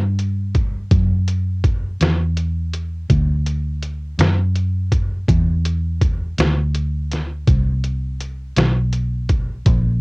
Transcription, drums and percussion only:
0.19 closed hi-hat
0.55 kick, closed hi-hat
0.91 kick, closed hi-hat
1.28 closed hi-hat
1.64 kick, closed hi-hat
2.01 snare, closed hi-hat
2.37 closed hi-hat
2.73 closed hi-hat
3.10 kick, closed hi-hat
3.46 closed hi-hat
3.82 closed hi-hat
4.19 snare, closed hi-hat
4.56 closed hi-hat
4.92 kick, closed hi-hat
5.28 kick, closed hi-hat
5.65 closed hi-hat
6.01 kick, closed hi-hat
6.38 snare, closed hi-hat
6.75 closed hi-hat
7.12 snare, closed hi-hat
7.47 kick, closed hi-hat
7.84 closed hi-hat
8.21 closed hi-hat
8.57 snare, closed hi-hat
8.93 closed hi-hat
9.29 kick, closed hi-hat
9.66 kick, closed hi-hat

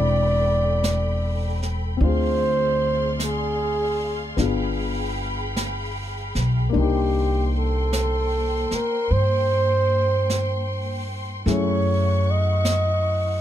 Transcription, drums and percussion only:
0.84 brush sweep, snare, hi-hat pedal
1.62 snare
2.01 brush sweep
3.20 brush sweep, snare, hi-hat pedal
4.38 brush sweep, snare
5.56 brush sweep, snare, hi-hat pedal
6.35 snare
6.74 brush sweep
7.93 brush sweep, snare, hi-hat pedal
8.71 snare
9.11 brush sweep
10.30 brush sweep, snare, hi-hat pedal
11.47 brush sweep, snare
12.65 brush sweep, snare, hi-hat pedal

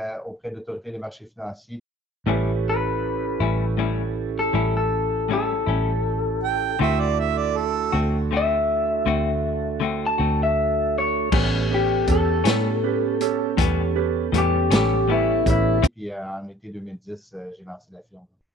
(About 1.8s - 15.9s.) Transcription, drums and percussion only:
11.32 kick, crash
12.07 kick, closed hi-hat
12.45 snare, closed hi-hat
13.21 closed hi-hat
13.58 kick, closed hi-hat
14.34 closed hi-hat
14.71 snare, closed hi-hat
15.46 kick, closed hi-hat
15.84 kick, closed hi-hat

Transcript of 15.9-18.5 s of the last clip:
Puis en été 2010, j'ai lancé la firme.